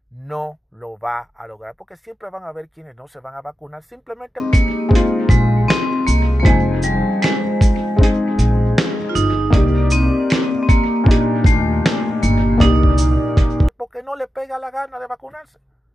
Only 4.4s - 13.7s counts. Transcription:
4.40 4.89 G#3 medium
4.40 4.55 C4 loud
4.40 4.91 C4 medium
4.40 4.93 D#4 medium
4.40 9.54 G4 medium
4.53 5.32 A#3 loud
4.53 kick medium
4.53 closed hi-hat soft
4.53 shaker soft
4.89 5.86 G#3 medium
4.89 5.87 C4 medium
4.89 kick medium
4.93 5.88 D#4 medium
4.93 5.89 F4 medium
4.93 closed hi-hat medium
5.29 5.63 A#1 medium
5.29 5.65 G#3 medium
5.29 kick medium
5.29 closed hi-hat soft
5.29 shaker soft
5.68 6.08 C4 medium
5.68 snare loud
5.68 closed hi-hat medium
6.07 6.41 C2 medium
6.07 6.21 A#3 medium
6.07 shaker soft
6.39 7.40 F3 medium
6.39 6.45 A#3 medium
6.45 6.99 F1 loud
6.45 6.62 G#3 medium
6.45 7.41 C4 medium
6.45 7.42 D#4 medium
6.45 kick loud
6.45 closed hi-hat medium
6.49 7.43 G#5 medium
6.82 7.23 G3 medium
6.82 shaker soft
7.22 9.05 G#3 medium
7.22 snare loud
7.22 closed hi-hat medium
7.61 kick medium
7.61 closed hi-hat soft
7.61 shaker soft
7.96 8.94 G#3 medium
7.96 8.95 C4 medium
7.96 kick medium
8.01 8.96 D#4 medium
8.01 8.97 G#4 medium
8.01 closed hi-hat medium
8.39 8.72 A#1 medium
8.39 closed hi-hat soft
8.39 shaker soft
8.78 snare loud
8.78 closed hi-hat medium
9.09 9.15 F4 medium
9.15 9.49 G1 medium
9.15 9.94 D#4 loud
9.15 shaker soft
9.50 10.07 C2 loud
9.50 10.48 A#3 medium
9.50 10.49 D5 medium
9.50 kick loud
9.50 closed hi-hat medium
9.55 10.50 D#4 medium
9.55 10.51 G4 medium
9.90 10.62 C4 loud
9.90 shaker soft
10.30 snare loud
10.30 closed hi-hat medium
10.63 10.68 C4 medium
10.69 11.41 A#3 medium
10.69 kick medium
10.69 closed hi-hat soft
10.69 shaker soft
11.04 12.01 A#2 medium
11.04 12.02 D4 medium
11.04 kick medium
11.08 12.03 D#4 medium
11.08 12.05 G4 medium
11.08 closed hi-hat medium
11.44 11.79 D#2 medium
11.44 12.25 A3 medium
11.44 kick medium
11.44 closed hi-hat soft
11.44 shaker soft
11.86 snare loud
11.86 closed hi-hat medium
12.23 12.56 G1 medium
12.23 12.62 A#3 medium
12.23 shaker soft
12.58 13.15 C2 loud
12.58 13.55 A#3 medium
12.58 13.69 D#4 medium
12.58 13.56 D5 medium
12.58 kick medium
12.58 closed hi-hat medium
12.62 13.57 D#4 medium
12.62 13.58 G4 medium
12.83 kick soft
12.98 shaker soft
13.37 kick medium
13.37 closed hi-hat medium
13.60 kick medium

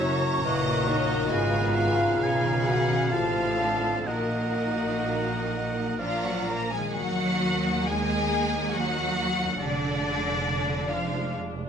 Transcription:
0.00 0.42 F#1 medium
0.00 0.42 F#2 medium
0.00 1.35 F#2 medium
0.00 0.22 C#3 medium
0.00 1.35 F#3 medium
0.00 0.44 F#3 medium
0.00 0.42 A#3 medium
0.00 0.45 C#4 medium
0.00 0.44 E4 medium
0.00 1.35 E4 medium
0.00 0.44 F#4 medium
0.00 0.64 A#4 medium
0.00 0.43 C#5 medium
0.00 1.02 C#5 medium
0.00 0.18 E5 medium
0.00 0.45 E5 medium
0.00 1.28 A#5 medium
0.00 1.04 C#6 medium
0.23 1.35 C#3 medium
0.44 1.30 A#1 medium
0.44 1.30 A#2 medium
0.44 0.89 E3 medium
0.44 0.85 A#3 medium
0.44 1.32 A#3 medium
0.44 2.18 F#4 medium
0.44 0.88 D#5 medium
0.44 2.25 F#5 medium
0.65 1.08 A#4 medium
0.86 1.33 D#3 medium
0.86 1.34 A#3 medium
0.86 1.29 D#4 medium
0.86 1.32 C#5 medium
0.86 1.28 D#5 medium
1.09 1.35 A#4 medium
1.29 2.21 G#1 medium
1.29 3.16 G#2 medium
1.29 2.21 G#2 medium
1.29 3.12 C#3 medium
1.29 2.19 B3 medium
1.29 2.66 F4 loud
1.29 2.18 B4 medium
1.29 1.77 D#5 medium
1.29 2.66 F5 medium
1.29 1.72 G#5 medium
1.29 3.12 A#5 medium
1.55 1.97 D#3 medium
1.74 3.56 D#4 medium
1.74 4.06 F5 medium
1.74 2.18 G#5 medium
1.99 2.42 D#3 medium
2.19 3.11 B1 medium
2.19 3.10 B2 medium
2.19 2.60 C#3 soft
2.19 3.13 C#4 medium
2.19 3.13 G#4 medium
2.19 3.10 B4 medium
2.19 3.09 G#5 medium
2.24 2.66 G#5 medium
2.43 2.87 D#3 soft
2.65 3.15 B3 medium
2.65 3.13 F#4 medium
2.65 3.12 F#5 medium
2.65 3.14 G#5 medium
2.88 3.16 D#3 medium
3.11 4.07 A1 medium
3.11 4.10 A2 medium
3.11 4.07 A2 medium
3.11 3.60 C3 medium
3.11 3.57 C4 medium
3.11 4.07 F4 medium
3.11 4.05 A4 medium
3.11 4.07 C5 medium
3.11 4.05 F5 medium
3.11 4.07 F5 medium
3.11 4.09 A5 medium
3.11 4.07 A5 medium
3.35 3.81 A3 soft
3.57 4.08 D3 medium
3.57 4.06 C4 medium
3.57 4.54 D#4 medium
3.82 4.11 A3 soft
4.05 5.96 A#1 medium
4.05 5.95 A#2 medium
4.05 6.00 A#2 medium
4.05 6.01 D#3 medium
4.05 5.96 A#3 medium
4.05 6.00 D#4 medium
4.05 5.99 F#4 medium
4.05 5.96 A#4 medium
4.05 6.01 D#5 medium
4.05 5.96 F#5 medium
4.05 6.00 F#5 medium
4.05 5.95 A#5 medium
4.31 4.78 F#3 soft
4.56 6.04 D#4 soft
4.79 5.27 F#3 soft
5.05 5.45 F3 soft
5.28 5.75 F#3 soft
5.52 6.82 A#3 soft
5.76 6.04 F#3 soft
5.99 6.74 A#1 medium
5.99 6.73 A#2 medium
5.99 7.00 A#2 medium
5.99 6.23 F3 medium
5.99 6.62 F3 medium
5.99 6.23 F3 medium
5.99 6.75 D4 medium
5.99 6.23 F4 medium
5.99 6.75 F4 medium
5.99 6.62 D5 medium
5.99 6.76 D5 medium
5.99 6.62 F5 medium
5.99 6.23 F5 medium
5.99 6.61 A#5 soft
5.99 6.76 A#5 medium
6.24 6.72 F3 soft
6.24 6.48 F#3 medium
6.24 6.49 F#3 medium
6.24 6.49 F#4 medium
6.24 6.49 F#5 medium
6.48 6.73 A#3 medium
6.48 7.00 D4 soft
6.48 6.73 A#4 medium
6.48 6.72 A#5 medium
6.72 7.00 F3 soft
6.72 6.95 G#3 medium
6.72 6.96 G#3 medium
6.72 6.95 G#4 medium
6.72 6.96 G#5 medium
6.78 9.55 D#3 medium
6.83 9.58 A#3 medium
6.87 9.60 D#4 soft
6.92 7.84 F#3 medium
6.92 7.85 F#3 medium
6.92 9.57 D#4 medium
6.92 9.62 F#4 medium
6.92 7.85 F#4 medium
6.92 7.82 F#5 loud
6.96 9.57 D#2 medium
6.96 9.57 A#3 medium
7.84 8.73 G#3 medium
7.84 8.74 G#3 medium
7.84 8.74 G#4 medium
7.84 8.74 G#5 medium
8.72 9.60 F#3 medium
8.72 9.60 F#4 medium
8.72 9.61 F#5 loud
8.76 9.45 F#3 medium
9.43 11.69 F2 medium
9.47 11.69 G#3 medium
9.52 11.69 D4 medium
9.56 11.69 G#3 medium
9.56 11.69 D4 medium
9.56 11.69 F4 medium
9.60 11.69 F1 medium
9.60 10.89 D3 medium
9.60 10.90 D3 medium
9.60 10.89 D4 medium
9.60 10.92 D5 loud
10.91 11.35 F3 medium
10.91 11.34 F4 medium
10.91 11.36 F5 medium

